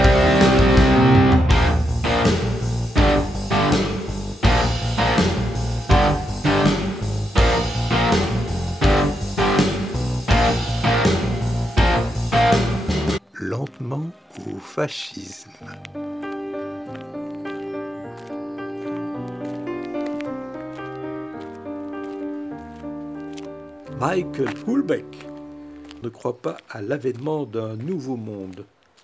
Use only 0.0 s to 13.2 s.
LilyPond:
<<
  \new Staff \with { instrumentName = "Overdriven electric guitar" } { \clef bass \time 4/4 \key bes \mixolydian \tempo 4 = 164 <c g c'>2.~ <c g c'>8 r8 | <bes, f bes>8 r4 <bes, f bes>8 r2 | <g, d g>8 r4 <g, d g>8 r2 | <bes, f bes>8 r4 <bes, f bes>8 r2 |
<g, d g>8 r4 <g, d g>8 r2 | <bes, f bes>8 r4 <bes, f bes>8 r2 | <g, d g>8 r4 <g, d g>8 r2 | <bes, f bes>8 r4 <bes, f bes>8 r2 |
<bes, f bes>8 r4 <bes, f bes>8 r2 | }
  \new Staff \with { instrumentName = "Picked electric bass" } { \clef bass \time 4/4 \key bes \mixolydian c,8 ees,8 c,8 bes,,8 c,8 bes,8 c,8 c8 | bes,,8 bes,,8 bes,,8 bes,,8 f,,8 bes,,8 bes,,4 | g,,8 g,,8 g,,8 g,,8 g,,4 g,,4 | bes,,8 bes,,8 bes,,8 bes,,8 f,,8 bes,,8 bes,,4 |
g,,8 g,,8 g,,8 g,,8 g,,4 aes,,4 | bes,,8 bes,,8 bes,,8 bes,,8 f,,8 bes,,8 f,,4 | g,,8 g,,8 g,,8 g,,8 g,,4 b,,4 | bes,,8 bes,,8 bes,,8 bes,,8 f,,8 bes,,8 bes,,4 |
bes,,8 bes,,8 bes,,8 bes,,8 bes,,4 d,4 | }
  \new DrumStaff \with { instrumentName = "Drums" } \drummode { \time 4/4 <hho bd>4 <hho sn>8 bd8 <bd sn>8 tommh8 toml8 tomfh8 | <hho bd>4 hho4 <hho sn>4 hho4 | <hho bd>4 hho4 <hho sn>4 hho4 | <cymc bd>4 hho4 <hho sn>4 hho4 |
<hho bd>4 hho4 <hho sn>4 hho4 | <cymc bd>4 hho4 <hho sn>4 hho4 | <hho bd>4 hho4 <hho sn>4 hho4 | <cymc bd>4 hho4 <hho sn>4 hho4 |
<hho bd>4 hho4 <hho sn>4 sn8 sn8 | }
>>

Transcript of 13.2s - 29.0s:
lentement au fascisme. Michael Hulbeck ne croit pas à l'avènement d'un nouveau monde